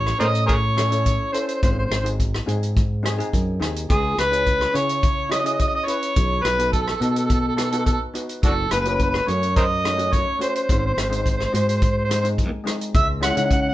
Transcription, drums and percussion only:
0.07 cross-stick medium
0.20 closed hi-hat medium
0.35 closed hi-hat medium
0.49 kick loud
0.49 closed hi-hat medium
0.78 cross-stick medium
0.78 closed hi-hat medium
0.92 closed hi-hat medium
1.06 kick medium
1.06 closed hi-hat medium
1.34 closed hi-hat medium
1.49 closed hi-hat medium
1.63 kick loud
1.63 closed hi-hat medium
1.92 cross-stick medium
1.92 closed hi-hat medium
2.06 closed hi-hat medium
2.20 kick medium
2.20 closed hi-hat medium
2.34 cross-stick medium
2.48 closed hi-hat medium
2.63 closed hi-hat medium
2.77 kick loud
2.77 closed hi-hat soft
3.06 cross-stick medium
3.06 closed hi-hat medium
3.20 closed hi-hat soft
3.33 kick medium
3.33 closed hi-hat soft
3.62 cross-stick medium
3.62 closed hi-hat medium
3.76 closed hi-hat medium
3.90 kick loud
3.90 closed hi-hat medium
4.19 cross-stick medium
4.19 closed hi-hat medium
4.33 closed hi-hat soft
4.46 kick medium
4.46 closed hi-hat medium
4.61 cross-stick medium
4.75 closed hi-hat medium
4.89 closed hi-hat medium
5.03 kick loud
5.03 closed hi-hat medium
5.32 cross-stick medium
5.32 closed hi-hat medium
5.46 closed hi-hat medium
5.60 kick medium
5.60 closed hi-hat medium
5.88 closed hi-hat medium
6.03 closed hi-hat medium
6.16 kick loud
6.16 closed hi-hat medium
6.45 cross-stick medium
6.45 closed hi-hat medium
6.59 closed hi-hat medium
6.73 kick medium
6.73 closed hi-hat medium
6.88 cross-stick medium
7.02 closed hi-hat medium
7.16 closed hi-hat medium
7.30 kick medium
7.30 closed hi-hat medium
7.58 cross-stick medium
7.58 closed hi-hat medium
7.72 closed hi-hat medium
7.86 kick medium
7.86 closed hi-hat soft
8.15 closed hi-hat medium
8.29 closed hi-hat medium
8.43 kick loud
8.43 closed hi-hat medium
8.71 cross-stick medium
8.71 closed hi-hat medium
8.85 closed hi-hat medium
8.99 kick medium
8.99 closed hi-hat soft
9.14 cross-stick medium
9.28 closed hi-hat medium
9.43 closed hi-hat soft
9.56 kick loud
9.56 closed hi-hat medium
9.85 cross-stick medium
9.85 closed hi-hat medium
9.99 closed hi-hat medium
10.13 kick medium
10.13 closed hi-hat medium
10.41 closed hi-hat medium
10.56 closed hi-hat medium
10.69 kick medium
10.69 closed hi-hat medium
10.98 cross-stick medium
10.98 closed hi-hat medium
11.12 closed hi-hat medium
11.26 kick medium
11.26 closed hi-hat medium
11.40 cross-stick medium
11.55 closed hi-hat medium
11.69 closed hi-hat medium
11.82 kick loud
11.82 closed hi-hat medium
12.11 cross-stick medium
12.11 closed hi-hat medium
12.25 closed hi-hat medium
12.38 kick medium
12.38 closed hi-hat soft
12.67 cross-stick medium
12.67 closed hi-hat medium
12.81 closed hi-hat medium
12.95 kick loud
12.95 closed hi-hat medium
13.23 cross-stick medium
13.23 closed hi-hat medium
13.37 closed hi-hat medium
13.51 kick medium
13.51 closed hi-hat medium

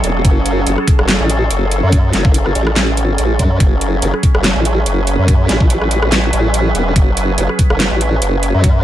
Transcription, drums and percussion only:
0.04 closed hi-hat medium
0.25 kick loud
0.25 closed hi-hat medium
0.46 closed hi-hat medium
0.67 closed hi-hat medium
0.78 cross-stick medium
0.88 kick loud
0.88 closed hi-hat medium
0.99 cross-stick medium
1.08 snare loud
1.08 clap medium
1.08 closed hi-hat medium
1.30 closed hi-hat medium
1.51 closed hi-hat medium
1.71 closed hi-hat medium
1.92 kick loud
1.92 closed hi-hat medium
2.13 snare medium
2.13 closed hi-hat medium
2.25 kick loud
2.34 closed hi-hat medium
2.46 cross-stick medium
2.55 closed hi-hat soft
2.67 cross-stick medium
2.76 snare loud
2.76 clap medium
2.76 closed hi-hat medium
2.97 closed hi-hat medium
3.18 closed hi-hat medium
3.39 kick medium
3.39 closed hi-hat soft
3.60 kick loud
3.60 closed hi-hat medium
3.81 closed hi-hat medium
4.02 closed hi-hat medium
4.14 cross-stick medium
4.23 kick loud
4.23 closed hi-hat soft
4.35 cross-stick medium
4.44 snare loud
4.44 clap medium
4.44 closed hi-hat medium
4.65 closed hi-hat medium
4.86 closed hi-hat medium
5.07 closed hi-hat soft
5.28 kick loud
5.28 closed hi-hat medium
5.49 snare medium
5.49 closed hi-hat medium
5.60 kick loud
5.70 closed hi-hat medium
5.81 cross-stick medium
5.91 closed hi-hat medium
6.02 cross-stick medium
6.12 snare loud
6.12 clap medium
6.12 closed hi-hat medium
6.33 closed hi-hat medium
6.54 closed hi-hat medium
6.75 closed hi-hat soft
6.96 kick loud
6.96 closed hi-hat medium
7.17 closed hi-hat medium
7.38 closed hi-hat medium
7.49 cross-stick medium
7.59 kick loud
7.59 closed hi-hat medium
7.70 cross-stick medium
7.80 snare loud
7.80 clap medium
7.80 closed hi-hat medium
8.01 closed hi-hat medium
8.22 closed hi-hat medium
8.43 closed hi-hat medium
8.64 kick loud
8.64 closed hi-hat medium

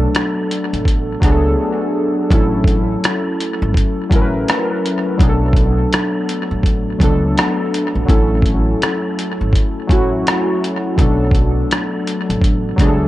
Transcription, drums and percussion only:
0.15 cross-stick loud
0.15 closed hi-hat medium
0.51 closed hi-hat medium
0.74 closed hi-hat soft
0.85 kick medium
0.85 closed hi-hat medium
1.22 kick medium
1.22 cross-stick soft
1.22 closed hi-hat medium
2.31 kick loud
2.31 closed hi-hat medium
2.64 kick loud
2.64 closed hi-hat medium
3.04 cross-stick loud
3.04 closed hi-hat medium
3.40 closed hi-hat medium
3.74 kick medium
3.74 closed hi-hat medium
4.11 kick loud
4.11 closed hi-hat medium
4.48 cross-stick loud
4.48 closed hi-hat medium
4.86 closed hi-hat medium
5.19 kick loud
5.19 closed hi-hat medium
5.53 kick medium
5.53 closed hi-hat medium
5.93 cross-stick loud
5.93 closed hi-hat medium
6.29 closed hi-hat medium
6.63 kick medium
6.63 closed hi-hat medium
7.00 kick medium
7.00 closed hi-hat medium
7.38 cross-stick loud
7.38 closed hi-hat medium
7.74 closed hi-hat medium
8.09 kick loud
8.09 closed hi-hat medium
8.42 kick medium
8.42 closed hi-hat medium
8.82 cross-stick loud
8.82 closed hi-hat medium
9.19 closed hi-hat medium
9.53 kick medium
9.53 closed hi-hat medium
9.89 kick medium
9.89 closed hi-hat medium
10.27 cross-stick loud
10.27 closed hi-hat medium
10.64 closed hi-hat medium
10.98 kick medium
10.98 closed hi-hat medium
11.31 kick loud
11.31 closed hi-hat medium
11.71 cross-stick loud
11.71 closed hi-hat medium
12.07 closed hi-hat medium
12.30 closed hi-hat medium
12.41 kick medium
12.41 closed hi-hat medium
12.78 kick medium
12.78 cross-stick soft
12.78 closed hi-hat medium

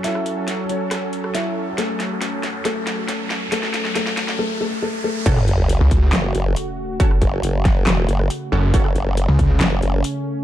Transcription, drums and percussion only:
0.04 snare medium
0.04 closed hi-hat medium
0.15 cross-stick soft
0.26 closed hi-hat medium
0.48 snare medium
0.48 closed hi-hat medium
0.69 closed hi-hat medium
0.91 cross-stick medium
0.91 snare medium
0.91 closed hi-hat medium
1.13 closed hi-hat medium
1.24 cross-stick medium
1.35 snare medium
1.35 closed hi-hat medium
1.78 snare medium
1.78 closed hi-hat medium
2.00 snare medium
2.00 closed hi-hat medium
2.22 snare medium
2.22 closed hi-hat medium
2.43 snare medium
2.43 closed hi-hat medium
2.65 snare medium
2.65 closed hi-hat medium
2.87 snare medium
2.87 closed hi-hat medium
3.08 snare medium
3.08 closed hi-hat medium
3.30 snare medium
3.52 snare medium
3.52 closed hi-hat medium
3.63 snare medium
3.74 snare medium
3.74 closed hi-hat medium
3.85 snare medium
3.95 snare medium
3.95 closed hi-hat medium
4.07 snare medium
4.17 snare loud
4.17 closed hi-hat soft
4.28 snare medium
5.26 kick loud
5.26 closed hi-hat medium
5.26 crash loud
5.37 cross-stick medium
5.48 closed hi-hat medium
5.69 closed hi-hat medium
5.91 kick medium
5.91 closed hi-hat medium
6.13 snare loud
6.13 clap medium
6.13 closed hi-hat medium
6.35 closed hi-hat medium
6.56 closed hi-hat medium
7.00 kick loud
7.00 closed hi-hat medium
7.11 cross-stick medium
7.22 kick medium
7.22 closed hi-hat medium
7.43 closed hi-hat medium
7.65 kick loud
7.65 snare medium
7.65 closed hi-hat medium
7.87 cross-stick medium
7.87 snare loud
7.87 clap loud
7.87 closed hi-hat medium
8.09 closed hi-hat medium
8.20 cross-stick medium
8.30 closed hi-hat medium
8.74 kick loud
8.74 closed hi-hat medium
8.85 cross-stick medium
8.96 closed hi-hat medium
9.17 closed hi-hat medium
9.39 kick medium
9.39 closed hi-hat medium
9.61 snare loud
9.61 clap medium
9.61 closed hi-hat medium
9.82 closed hi-hat medium
10.04 closed hi-hat medium

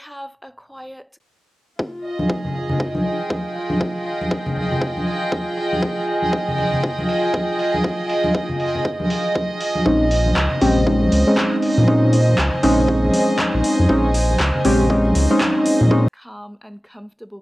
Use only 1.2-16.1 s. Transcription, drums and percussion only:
1.79 kick loud
2.04 open hi-hat loud
2.19 high conga medium
2.30 kick loud
2.45 low conga medium
2.55 open hi-hat loud
2.69 low conga loud
2.80 kick loud
2.95 high conga medium
3.05 open hi-hat loud
3.30 kick loud
3.30 high conga medium
3.56 open hi-hat loud
3.70 high conga medium
3.81 kick loud
4.06 open hi-hat loud
4.21 high conga medium
4.31 kick loud
4.46 low conga medium
4.56 open hi-hat loud
4.56 high conga medium
4.72 low conga medium
4.82 kick loud
4.97 high conga medium
5.07 open hi-hat loud
5.32 kick loud
5.32 high conga medium
5.57 open hi-hat loud
5.73 high conga medium
5.82 kick loud
6.08 open hi-hat loud
6.22 high conga medium
6.33 kick loud
6.48 low conga medium
6.58 open hi-hat loud
6.58 high conga medium
6.73 low conga medium
6.83 kick loud
6.98 high conga medium
7.09 open hi-hat loud
7.34 kick loud
7.34 high conga medium
7.59 open hi-hat loud
7.74 high conga medium
7.84 kick loud
8.09 open hi-hat loud
8.24 high conga loud
8.35 kick loud
8.49 low conga medium
8.60 open hi-hat loud
8.75 low conga medium
8.85 kick loud
9.00 high conga loud
9.10 open hi-hat loud
9.35 kick loud
9.35 high conga medium
9.61 open hi-hat loud
9.75 high conga medium
9.86 kick loud
10.11 open hi-hat loud
10.26 high conga medium
10.36 kick loud
10.36 clap loud
10.51 low conga medium
10.61 open hi-hat loud
10.61 high conga medium
10.77 low conga medium
10.87 kick loud
11.01 high conga medium
11.12 open hi-hat loud
11.37 kick loud
11.37 clap loud
11.37 high conga medium
11.62 open hi-hat loud
11.78 high conga loud
11.88 kick loud
12.13 open hi-hat loud
12.29 high conga medium
12.38 kick loud
12.38 clap loud
12.53 low conga medium
12.63 open hi-hat medium
12.78 low conga medium
12.88 kick loud
13.05 high conga medium
13.14 open hi-hat loud
13.39 kick loud
13.39 clap loud
13.39 high conga medium
13.64 open hi-hat loud
13.80 high conga medium
13.89 kick loud
14.15 open hi-hat medium
14.30 high conga medium
14.40 kick loud
14.40 clap loud
14.55 low conga medium
14.65 open hi-hat loud
14.65 high conga medium
14.80 low conga medium
14.90 kick loud
15.05 high conga medium
15.15 open hi-hat loud
15.40 kick loud
15.40 clap loud
15.40 high conga medium
15.66 open hi-hat medium
15.81 high conga medium
15.91 kick loud

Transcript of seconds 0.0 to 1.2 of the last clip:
have a quiet,